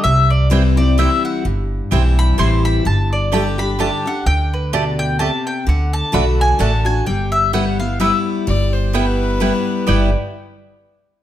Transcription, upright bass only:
X:1
M:3/4
L:1/8
Q:"Swing" 1/4=128
K:G
V:1 name="Upright bass" clef=bass
C,,6 | G,,,2 B,,,2 A,,,2 | G,,,6 | D,,6 |
D,,2 B,,,2 A,,,2 | G,,,6 | G,,,6 | G,,, z4 z |]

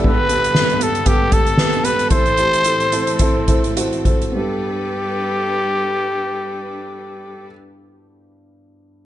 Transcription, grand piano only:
X:1
M:4/4
L:1/8
Q:"Swing 16ths" 1/4=101
K:G
V:1 name="Grand piano"
[B,GA] [B,GA] [B,GA] [B,GA] [B,GA] [B,GA] [B,GB] [B,GA] | [CEA] [CEG] [CEA] [CEA] [CEA] [CEA] [CEF] [CEA] | [B,GA]8- | [B,GA]8 |]
V:2 name="Grand piano" clef=bass
[G,,D,]8 | [A,,E,]8 | G,,8- | G,,8 |]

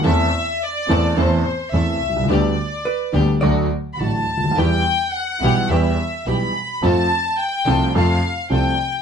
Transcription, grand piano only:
X:1
M:4/4
L:1/16
Q:1/4=106
K:Em
V:1 name="Grand piano" clef=bass
[E,,E,A,CA]2 z4 [E,,E,A,CA]2 [E,,E,A,CA]2 z2 [E,,E,A,CA]2 z/2 B,,,/2 C,,/2 ^C,,/2 | [D,,D,G,B,G]2 z4 [D,,D,G,B,G]2 [D,,D,F,A,F]2 z2 [A,,,A,,D,F,A,F]2 z/2 ^C,,/2 D,,/2 _E,,/2 | [E,,E,G,B,G]2 z4 [B,,,B,,E,G,B,G]2 [E,,E,G,B,G]2 z2 [B,,,B,,E,G,B,G]2 z2 | [=F,,=F,A,CA]2 z4 [C,,C,F,A,CA]2 [F,,F,A,CA]2 z2 [C,,C,F,A,CA]2 z2 |]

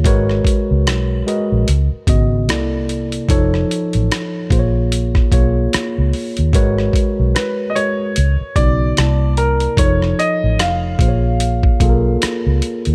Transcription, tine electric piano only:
X:1
M:4/4
L:1/8
Q:"Swing 16ths" 1/4=74
K:A#phr
V:1 name="Tine electric piano"
[G,FABc]3 [G,FABd] z [C,B,Fd] [=C,_B,=E=A=d]2 | [=F,_E=A_d]3 [^A,^EG^Bc]2 [A,EGc]3 | [G,FABc]3 [G,FABc] z [C,B,DF] [=C,_B,=E=d=a]2 | [=F,_E=A^A_d]3 [A,^EG^Bc]2 [A,EG=A^A]3 |]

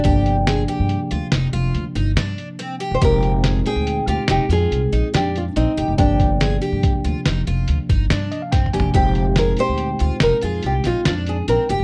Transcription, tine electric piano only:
X:1
M:7/4
L:1/16
Q:1/4=142
K:Fdor
V:1 name="Tine electric piano"
z24 z4 | z24 z4 | z16 z6 e f g2 a2 | z24 z4 |]
V:2 name="Tine electric piano"
[C,F,B,D]24- [C,F,B,D]4 | [B,,A,CE]24- [B,,A,CE]4 | [C,F,B,D]24- [C,F,B,D]2 [C,F,B,D]2 | [B,,A,CE]24- [B,,A,CE]4 |]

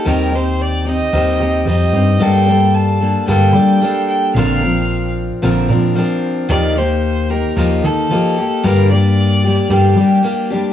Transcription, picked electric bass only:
X:1
M:4/4
L:1/8
Q:1/4=112
K:Gm
V:1 name="Picked electric bass" clef=bass
E,,4 E,, E,, F,, G,, | G,,4 G,, G, z2 | B,,,4 B,,, B,, z2 | E,,4 E,, E, z2 |
G,,4 G,, G, z2 |]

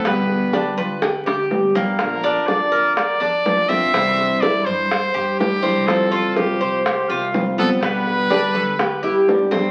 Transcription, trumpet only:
X:1
M:4/4
L:1/8
Q:1/4=124
K:Gmix
V:1 name="Trumpet"
B3 z4 z | _B2 d2 d3 e- | e2 d c3 G2 | A2 G2 G2 z A |
B6 z2 |]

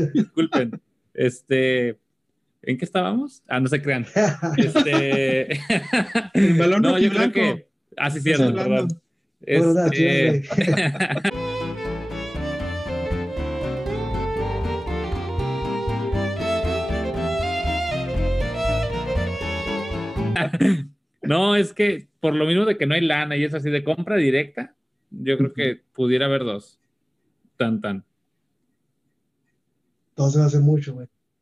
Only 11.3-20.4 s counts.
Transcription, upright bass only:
X:1
M:4/4
L:1/8
Q:"Swing" 1/4=238
K:Am
V:1 name="Upright bass" clef=bass
A,,,4 A,,,4 | [K:Dm] D,,2 F,,2 E,,2 F,,2 | D,,2 C,,2 A,,,2 ^F,,,2 | G,,,2 E,,2 D,,2 F,,2 |
C,2 B,,2 A,,2 G,,2 | F,,2 E,,2 D,,2 E,,2 | F,,2 _E,,2 C,,2 F,,,2 | B,,,2 A,,,2 B,,,2 F,,2 |
E,,2 ^F,,2 G,,2 A,,2 |]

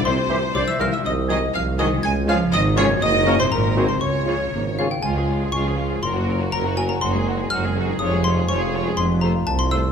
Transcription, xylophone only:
X:1
M:2/4
L:1/16
Q:1/4=122
K:Cmix
V:1 name="Xylophone"
c'4 d' e' f' e' | [K:Db] e'2 e'2 f'2 e'2 | a'2 f'2 e'2 d'2 | e'3 c' b3 c' |
d'6 f =g | a4 d'4 | c'4 b2 a b | c'4 f'4 |
e'2 c'2 d'2 z2 | [K:F] c'2 b2 a c' e'2 |]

